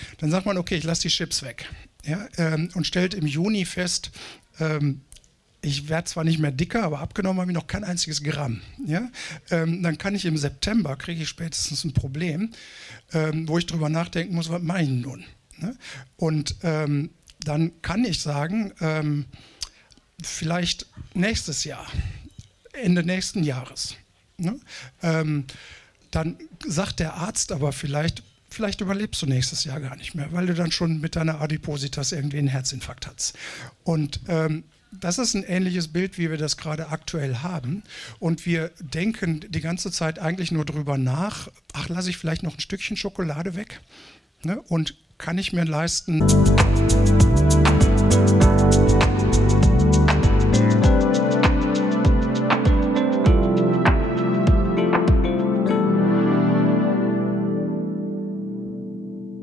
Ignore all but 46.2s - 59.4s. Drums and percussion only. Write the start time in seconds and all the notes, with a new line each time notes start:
46.29 shaker
46.46 shaker
46.59 kick, clap, shaker
46.76 shaker
46.90 shaker
47.06 shaker
47.20 kick, shaker
47.37 shaker
47.51 shaker
47.66 clap, shaker
47.81 kick, shaker
47.98 shaker
48.11 shaker
48.27 shaker
48.41 kick, shaker
48.58 shaker
48.72 shaker
48.89 shaker
49.02 kick, clap, shaker
49.19 shaker
49.33 shaker
49.49 shaker
49.63 kick, shaker
49.79 shaker
49.93 shaker
50.09 clap, shaker
50.23 kick, shaker
50.40 shaker
50.54 shaker
50.70 shaker
50.84 kick, shaker
51.01 shaker
51.14 shaker
51.31 shaker
51.44 kick, clap, shaker
51.61 shaker
51.75 shaker
51.92 shaker
52.05 kick, shaker
52.22 shaker
52.35 shaker
52.51 clap, shaker
52.65 kick, shaker
52.82 shaker
52.96 shaker
53.12 shaker
53.26 kick, shaker
53.43 shaker
53.57 shaker
53.73 shaker
53.86 kick, clap, shaker
54.03 shaker
54.17 shaker
54.34 shaker
54.47 kick, shaker
54.64 shaker
54.78 shaker
54.94 clap, shaker
55.08 kick, shaker
55.25 shaker
55.39 shaker
55.55 shaker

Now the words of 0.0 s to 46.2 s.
dann sagt man, okay, ich lasse die Chips weg. Ja? Ähm, und stellt im Juni fest, ähm, ich werde zwar nicht mehr dicker, aber abgenommen habe ich noch kein einziges Gramm. Ja? Ähm, dann kann ich im September, kriege ich spätestens ein Problem, ähm, wo ich drüber nachdenken muss, was ich nun? Ne? Und ähm, dann kann ich sagen, ähm, vielleicht nächstes Jahr, Ende nächsten Jahres. Ne? Ähm, dann sagt der Arzt aber vielleicht, vielleicht überlebst du nächstes Jahr gar nicht mehr, weil du dann schon mit deiner Adipositas irgendwie einen Herzinfarkt hast. Und ähm, das ist ein ähnliches Bild, wie wir das gerade aktuell haben. Und wir denken die ganze Zeit eigentlich nur drüber nach, ach, lasse ich vielleicht noch ein Stückchen Schokolade weg? Ne? Und kann ich mir leisten,